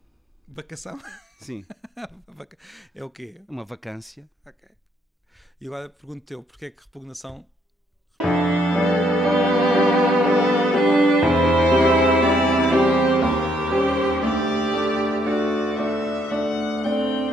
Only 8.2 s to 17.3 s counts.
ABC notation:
X:1
M:3/4
L:1/8
Q:1/4=59
K:G
V:1 name="Violin"
A2 G2 A B | c2 d c _B c | d2 d e f g |]
V:2 name="Cello"
D B,4 D | E3 G G2 | G2 F2 z C |]
V:3 name="Grand piano"
=F,, [G,DG] [G,DG] [G,DG] [G,DG] [G,DG] | E,, [G,CG] [G,CG] [G,CG] _E,, [G,_DG] | D,, [A,Dd] [A,Dd] [A,Dd] [A,Dd] [A,Dd] |]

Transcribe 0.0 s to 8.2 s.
Vacação? Sim, é o quê? uma vacância. Ok. E agora pergunto-te eu, porquê é que repugnação